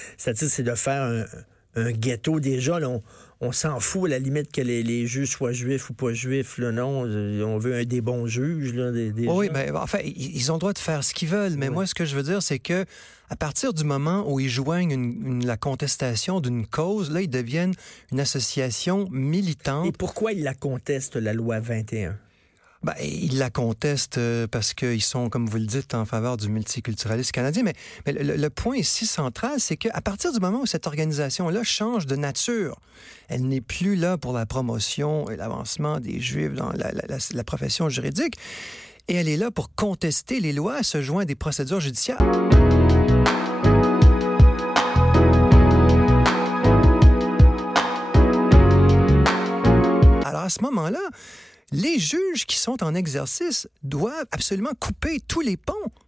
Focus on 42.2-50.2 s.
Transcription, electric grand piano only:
Already playing: F#3 A#3 C#4 F4 G#4
42.50 F#3 B3 D#4 E4 G#4
43.63 F#3 B3 D#4 E4 G#4
45.14 F#3 B3 D#4 E4 G#4
45.51 F#3 B3 D#4 E4 G#4
46.63 F#3 B3 D#4 E4 G#4
48.14 F#3 B3 D#4 E4 G#4
48.51 F#3 A#3 C#4 F4 G#4
49.64 F#3 A#3 C#4 F4 G#4

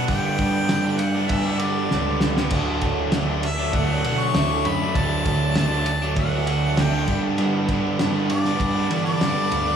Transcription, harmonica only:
0.07 G5
0.98 F#5
1.28 E5
1.59 D5
3.45 E5
3.75 F#5
4.20 C#6
4.66 B5
4.97 A5
5.58 A5
6.19 F#5
6.80 G5
8.31 D5
9.05 D5

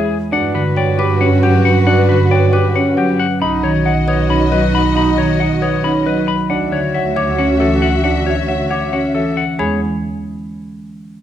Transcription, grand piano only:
0.32 D4
0.77 C#5
0.99 G4
1.21 C#4
1.87 D4
2.31 C#5
2.53 G4
2.75 C#4
3.42 D#4
3.86 D#5
4.08 B4
4.30 C#4
4.96 D#4
5.40 D#5
5.62 B4
5.84 C#4
6.50 D4
6.94 C#5
7.16 F#4
7.38 C#4
8.04 D4
8.49 C#5
8.70 F#4
8.93 C#4
9.59 G#4

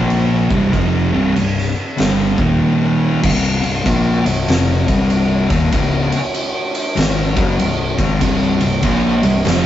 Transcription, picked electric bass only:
Already playing: A#1
0.50 C1
0.73 F1
1.14 C1
1.36 C1
2.00 G1
2.38 D#1
3.23 C1
3.64 C1
3.86 A#1
4.26 C1
4.48 F1
4.88 C1
5.50 D#1
5.73 C#1
6.97 G#1
7.37 F#1
7.60 C1
7.98 G#1
8.21 C1
8.61 C1
8.83 A#1
9.23 C1
9.46 F1

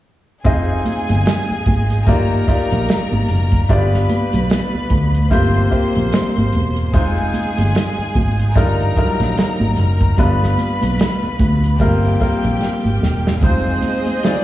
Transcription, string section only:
0.44 G#4 G#5
2.06 A#4 A#5
3.69 B4 B5
5.31 C5 C6
6.93 G#4 G#5
8.56 A#4 A#5
10.18 B4 B5
11.80 G4 G5
13.42 C4 G#4 D#5

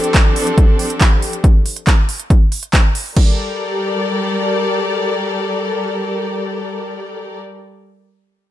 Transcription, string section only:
Already playing: F3 C4 D4 G4 A4
3.17 G3 G4 A4 A#4 D5

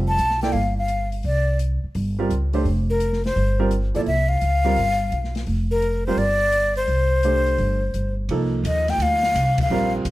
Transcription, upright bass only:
Already playing: F1
0.18 B1
0.53 G1
1.24 C2
1.84 muted upright bass stroke
1.95 G1
2.30 C#2
2.65 F1
3.36 G1
3.95 A#1
4.06 C2
4.42 C#2
4.77 G1
5.12 B1
5.47 F1
6.17 G1
6.88 C2
7.59 G1
7.94 G1
8.29 C2
8.64 D#2
8.98 D2
9.34 C2
9.70 A#1
10.05 A1

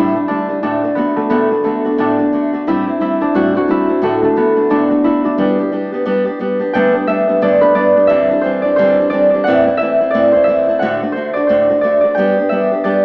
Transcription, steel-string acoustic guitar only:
Already playing: D2 A2 D3 G3 A3 D4
0.15 D3 G3 A3 D4
0.28 D3 G3 A3 D4
0.48 D3 G3 A3 D4
0.63 D2 A2 D3 A3 D4 F#4
0.83 D3 A3 D4 F#4
0.97 D3 A3 D4 F#4
1.16 D3 A3 D4 F#4
1.30 D2 A2 D3 A3 D4 F#4
1.51 D3 A3 D4 F#4
1.64 D3 A3 D4 F#4
1.85 D3 A3 D4 F#4
1.97 D2 A2 D3 A3 D4 F#4
2.18 D3 A3 D4 F#4
2.32 D3 A3 D4 F#4
2.53 D3 A3 D4 F#4
2.67 A2 G3 A3 C4 E4
2.87 A3 C4 E4
3.00 G3 A3 C4 E4
3.21 A3 C4 E4
3.35 A2 G3 A3 C4 E4
3.55 A3 C4 E4
3.68 G3 A3 C4 E4
3.88 A3 C4 E4
4.02 D2 A2 D3 A3 D4 F#4
4.22 D3 A3 D4 F#4
4.36 D3 A3 D4 F#4
4.55 D3 A3 D4 F#4
4.70 D2 A2 D3 A3 D4 F#4
4.90 D3 A3 D4 F#4
5.04 D3 A3 D4 F#4
5.24 D3 A3 D4 F#4
5.38 G3 B3 D4 G4
5.58 B3 D4 G4
5.72 G3 B3 D4 G4
5.92 B3 D4 G4
6.05 G3 B3 D4 G4
6.25 B3 D4 G4
6.39 G3 B3 D4 G4
6.60 B3 D4 G4
6.74 G2 D3 G3 A3 B3 D4
6.94 G3 A3 B3 D4
7.07 G3 A3 B3 D4
7.27 G3 A3 B3 D4
7.41 G2 D3 G3 A3 B3 D4
7.61 G3 A3 B3 D4
7.74 G3 A3 B3 D4
7.96 G3 A3 B3 D4
8.09 G2 D3 E3 G3 C4 D4
8.30 E3 G3 C4 D4
8.44 E3 G3 C4 D4
8.64 E3 G3 C4 D4
8.78 G2 D3 E3 G3 C4 D4
8.99 E3 G3 C4 D4
9.12 E3 G3 C4 D4
9.34 E3 G3 C4 D4
9.47 A2 E3 A3 C4 E4
9.67 A3 C4 E4
9.80 E3 A3 C4 E4
10.00 A3 C4 E4
10.14 A2 E3 A3 C4 E4
10.34 A3 C4 E4
10.47 E3 A3 C4 E4
10.68 A3 C4 E4
10.81 D2 A2 D3 A3 D4 F#4
11.02 D3 A3 D4 F#4
11.16 D3 A3 D4 F#4
11.36 D3 A3 D4 F#4
11.49 D2 A2 D3 A3 D4 F#4
11.69 D3 A3 D4 F#4
11.83 D3 A3 D4 F#4
12.03 D3 A3 D4 F#4
12.18 G3 B3 D4 G4
12.37 B3 D4 G4
12.51 G3 B3 D4 G4
12.72 B3 D4 G4
12.84 G3 B3 D4 G4

